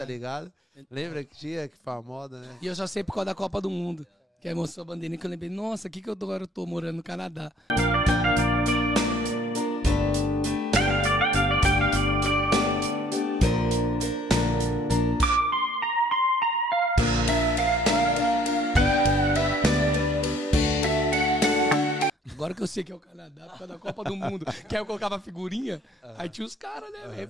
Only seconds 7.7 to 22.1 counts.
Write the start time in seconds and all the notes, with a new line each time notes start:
7.76 A#1 F3 A#3 D4 A#4 F5, closed hi-hat
7.94 D5
8.06 A#1 A#2 D3 F3 A#3 D4 A#4 G5, kick, closed hi-hat
8.24 F5
8.37 A#1 D5, closed hi-hat
8.66 F3 A#3 D4 A#4 D5, closed hi-hat
8.96 A#2 D3 F3 A#3 D4 A#4, snare, closed hi-hat
9.26 closed hi-hat
9.55 F3 A#3 D4 A#4, closed hi-hat
9.84 G1 G2 D3 A3 B3 D4 G4, kick, closed hi-hat
10.14 closed hi-hat
10.44 A3 B3 D4 G4, closed hi-hat
10.73 G1 G2 D3 A3 B3 D4 G4 G5, snare, closed hi-hat
10.90 F5
11.04 D5, closed hi-hat
11.21 G5
11.33 G1 A3 B3 D4 G4 F5, closed hi-hat
11.51 D5
11.63 G1 G2 D3 A3 B3 D4 G4 G5, kick, closed hi-hat
11.81 F5
11.92 G1 D5, closed hi-hat
12.22 A3 B3 D4 G4 D5, closed hi-hat
12.52 G2 D3 A3 B3 D4 G4, snare, closed hi-hat
12.82 closed hi-hat
13.12 A3 B3 D4 G4, closed hi-hat
13.41 A#1 A#2 D3 F3 A#3 D4 A#4, kick, closed hi-hat
13.71 closed hi-hat
14.00 F3 A#3 D4 A#4, closed hi-hat
14.30 A#1 A#2 D3 F3 A#3 D4 A#4, snare, closed hi-hat
14.60 closed hi-hat
14.90 A#1 F3 A#3 D4 A#4, closed hi-hat
15.20 D6, kick, crash
15.52 C6
15.82 A#5
16.11 C6
16.42 A#5
16.72 F5
16.98 A#1 A#2 D3 F3 A#3 D4 A#4, kick, crash
17.28 F3 A#3 D4 A#4 E5, ride
17.57 F3 A#3 D4 A#4 F5, ride
17.86 A#2 D3 F3 A#3 D4 A#4 F5, snare, ride
18.16 A1 F3 A#3 D4 A#4, ride
18.46 F3 A#3 D4 A#4, ride
18.75 G1 G2 D3 G3 B3 D4 B4 G5, kick, ride
19.05 G1 G3 B3 D4 B4, ride
19.21 F#5
19.35 G3 B3 D4 B4 E5, ride
19.64 D2 G2 D3 G3 B3 D4 B4 D5, snare, ride
19.93 G3 B3 D4 B4, ride
20.23 G3 B3 D4 B4, ride
20.53 D2 D3 A3 D4 F#4 A4, kick, crash
20.83 D4 F#4 A4 E5, ride
21.12 A3 D4 F#4 A4 F#5, ride
21.42 D3 A3 D4 F#4 A4 F#5, snare, ride
21.71 D3 A3 D4 F#4 A4, ride
22.01 D4 F#4 A4 G5, ride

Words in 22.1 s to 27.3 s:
Agora que eu sei que é o Canadá, por causa da Copa do Mundo. Que aí eu colocava a figurinha, aí tinha os caras, né, velho?